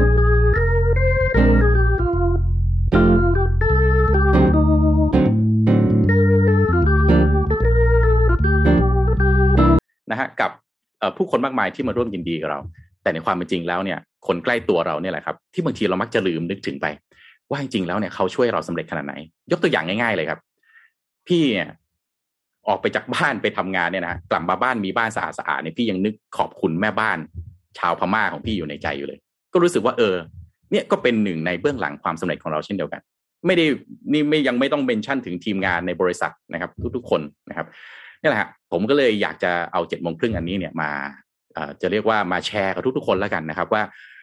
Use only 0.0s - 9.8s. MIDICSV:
0, 0, Header, 1, 4, 480
1, 0, Start_track
1, 0, Tempo, 391389
1, 1659, Time_signature, 4, 2, 24, 8
1, 12003, End_track
2, 0, Start_track
2, 0, Title_t, "Tonewheel organ"
2, 0, Program_c, 0, 16
2, 0, Note_on_c, 0, 68, 73
2, 201, Note_off_c, 0, 68, 0
2, 216, Note_on_c, 0, 68, 82
2, 649, Note_off_c, 0, 68, 0
2, 659, Note_on_c, 0, 69, 65
2, 682, Note_on_c, 0, 70, 86
2, 710, Note_off_c, 0, 69, 0
2, 1136, Note_off_c, 0, 70, 0
2, 1179, Note_on_c, 0, 72, 90
2, 1625, Note_off_c, 0, 72, 0
2, 1648, Note_on_c, 0, 70, 89
2, 1971, Note_off_c, 0, 70, 0
2, 1977, Note_on_c, 0, 68, 71
2, 2133, Note_off_c, 0, 68, 0
2, 2147, Note_on_c, 0, 67, 81
2, 2429, Note_off_c, 0, 67, 0
2, 2442, Note_on_c, 0, 65, 71
2, 2891, Note_off_c, 0, 65, 0
2, 3618, Note_on_c, 0, 65, 82
2, 4093, Note_off_c, 0, 65, 0
2, 4112, Note_on_c, 0, 67, 93
2, 4238, Note_off_c, 0, 67, 0
2, 4429, Note_on_c, 0, 69, 117
2, 5069, Note_off_c, 0, 69, 0
2, 5080, Note_on_c, 0, 67, 89
2, 5543, Note_off_c, 0, 67, 0
2, 5563, Note_on_c, 0, 63, 77
2, 6270, Note_off_c, 0, 63, 0
2, 7467, Note_on_c, 0, 70, 93
2, 7937, Note_off_c, 0, 70, 0
2, 7943, Note_on_c, 0, 69, 92
2, 8237, Note_off_c, 0, 69, 0
2, 8251, Note_on_c, 0, 65, 85
2, 8391, Note_off_c, 0, 65, 0
2, 8419, Note_on_c, 0, 67, 86
2, 9137, Note_off_c, 0, 67, 0
2, 9203, Note_on_c, 0, 69, 88
2, 9362, Note_off_c, 0, 69, 0
2, 9379, Note_on_c, 0, 70, 91
2, 9851, Note_on_c, 0, 69, 92
2, 9852, Note_off_c, 0, 70, 0
2, 10150, Note_off_c, 0, 69, 0
2, 10170, Note_on_c, 0, 65, 76
2, 10237, Note_off_c, 0, 65, 0
2, 10352, Note_on_c, 0, 67, 83
2, 11128, Note_on_c, 0, 69, 77
2, 11134, Note_off_c, 0, 67, 0
2, 11196, Note_off_c, 0, 69, 0
2, 11281, Note_on_c, 0, 67, 87
2, 11716, Note_off_c, 0, 67, 0
2, 11757, Note_on_c, 0, 64, 88
2, 12003, Note_off_c, 0, 64, 0
2, 12003, End_track
3, 0, Start_track
3, 0, Title_t, "Hollow-body jazz guitar"
3, 0, Program_c, 1, 26
3, 1675, Note_on_c, 1, 56, 53
3, 1685, Note_on_c, 1, 60, 57
3, 1694, Note_on_c, 1, 62, 55
3, 1944, Note_off_c, 1, 56, 0
3, 1949, Note_off_c, 1, 60, 0
3, 1953, Note_off_c, 1, 62, 0
3, 3582, Note_on_c, 1, 53, 49
3, 3590, Note_on_c, 1, 57, 55
3, 3599, Note_on_c, 1, 63, 59
3, 3599, Note_on_c, 1, 67, 59
3, 3857, Note_off_c, 1, 53, 0
3, 3862, Note_off_c, 1, 57, 0
3, 3866, Note_off_c, 1, 63, 0
3, 3866, Note_off_c, 1, 67, 0
3, 5312, Note_on_c, 1, 50, 61
3, 5320, Note_on_c, 1, 54, 70
3, 5334, Note_on_c, 1, 60, 69
3, 5334, Note_on_c, 1, 63, 66
3, 5475, Note_off_c, 1, 50, 0
3, 5479, Note_off_c, 1, 54, 0
3, 5486, Note_off_c, 1, 60, 0
3, 5486, Note_off_c, 1, 63, 0
3, 6290, Note_on_c, 1, 50, 60
3, 6298, Note_on_c, 1, 54, 69
3, 6307, Note_on_c, 1, 60, 66
3, 6312, Note_on_c, 1, 63, 59
3, 6444, Note_off_c, 1, 50, 0
3, 6448, Note_off_c, 1, 54, 0
3, 6452, Note_off_c, 1, 60, 0
3, 6455, Note_off_c, 1, 63, 0
3, 6950, Note_on_c, 1, 50, 44
3, 6955, Note_on_c, 1, 54, 44
3, 6956, Note_on_c, 1, 60, 46
3, 6958, Note_on_c, 1, 63, 44
3, 7425, Note_off_c, 1, 50, 0
3, 7427, Note_off_c, 1, 54, 0
3, 7428, Note_off_c, 1, 60, 0
3, 7429, Note_off_c, 1, 63, 0
3, 8689, Note_on_c, 1, 53, 61
3, 8697, Note_on_c, 1, 58, 71
3, 8710, Note_on_c, 1, 62, 66
3, 8843, Note_off_c, 1, 53, 0
3, 8847, Note_off_c, 1, 58, 0
3, 8854, Note_off_c, 1, 62, 0
3, 10609, Note_on_c, 1, 53, 57
3, 10620, Note_on_c, 1, 58, 53
3, 10621, Note_on_c, 1, 62, 62
3, 10762, Note_off_c, 1, 53, 0
3, 10768, Note_off_c, 1, 58, 0
3, 10769, Note_off_c, 1, 62, 0
3, 11736, Note_on_c, 1, 52, 52
3, 11742, Note_on_c, 1, 58, 59
3, 11743, Note_on_c, 1, 62, 63
3, 12003, Note_off_c, 1, 52, 0
3, 12003, Note_off_c, 1, 58, 0
3, 12003, Note_off_c, 1, 62, 0
3, 12003, End_track
4, 0, Start_track
4, 0, Title_t, "Tonewheel organ"
4, 0, Program_c, 2, 16
4, 0, Note_on_c, 2, 34, 76
4, 644, Note_off_c, 2, 34, 0
4, 686, Note_on_c, 2, 29, 78
4, 1431, Note_off_c, 2, 29, 0
4, 1479, Note_on_c, 2, 29, 35
4, 1567, Note_off_c, 2, 29, 0
4, 1647, Note_on_c, 2, 34, 82
4, 2392, Note_off_c, 2, 34, 0
4, 2433, Note_on_c, 2, 34, 34
4, 2523, Note_off_c, 2, 34, 0
4, 2615, Note_on_c, 2, 29, 75
4, 3529, Note_off_c, 2, 29, 0
4, 3581, Note_on_c, 2, 29, 76
4, 4493, Note_off_c, 2, 29, 0
4, 4534, Note_on_c, 2, 36, 81
4, 4983, Note_off_c, 2, 36, 0
4, 5004, Note_on_c, 2, 37, 67
4, 5458, Note_off_c, 2, 37, 0
4, 5493, Note_on_c, 2, 38, 77
4, 6235, Note_off_c, 2, 38, 0
4, 6288, Note_on_c, 2, 38, 35
4, 6374, Note_off_c, 2, 38, 0
4, 6449, Note_on_c, 2, 45, 75
4, 7193, Note_off_c, 2, 45, 0
4, 7239, Note_on_c, 2, 45, 60
4, 7403, Note_off_c, 2, 45, 0
4, 7409, Note_on_c, 2, 43, 72
4, 8152, Note_off_c, 2, 43, 0
4, 8198, Note_on_c, 2, 41, 67
4, 8363, Note_off_c, 2, 41, 0
4, 8368, Note_on_c, 2, 38, 85
4, 9112, Note_off_c, 2, 38, 0
4, 9157, Note_on_c, 2, 38, 36
4, 9246, Note_off_c, 2, 38, 0
4, 9326, Note_on_c, 2, 34, 80
4, 10243, Note_off_c, 2, 34, 0
4, 10290, Note_on_c, 2, 38, 82
4, 10740, Note_off_c, 2, 38, 0
4, 10767, Note_on_c, 2, 35, 66
4, 11218, Note_off_c, 2, 35, 0
4, 11248, Note_on_c, 2, 36, 75
4, 12003, Note_off_c, 2, 36, 0
4, 12003, End_track
0, 0, End_of_file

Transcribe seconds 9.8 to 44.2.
นะฮะกับผู้คนมากมายที่มาร่วมยินดีกับเราแต่ในความเป็นจริงแล้วเนี่ย คนใกล้ตัวเราเนี่ยแหละครับ ที่บางทีเรามักจะลืมนึกถึงไปว่าจริงๆแล้วเนี่ยเขาช่วยเราสำเร็จขนาดไหนยกตัวอย่างง่าย ๆ เลยครับพี่ออกไปจากบ้านไปทำงานเนี่ยนะกลับมาบ้านมีบ้านสะอาดสะอาดเนี่ยพี่ยังนึกขอบคุณแม่บ้านชาวพม่าของพี่อยู่ในใจอยู่เลยก็รู้สึกว่าเออเนี่ยก็เป็นหนึ่งในเบื้องหลังความสำเร็จของเราเช่นเดียวกันไม่ได้นี่ไม่ยังไม่ต้องเมนชั่นถึงทีมงานในบริษัทนะครับ ทุกๆคนนะครับนี่แหละฮะผมก็เลยอยากจะเอาเจ็ดโมงครึ่งอันนี้เนี่ยมาจะเรียกว่ามาแชร์กับทุกๆคนแล้วกันนะครับ ว่า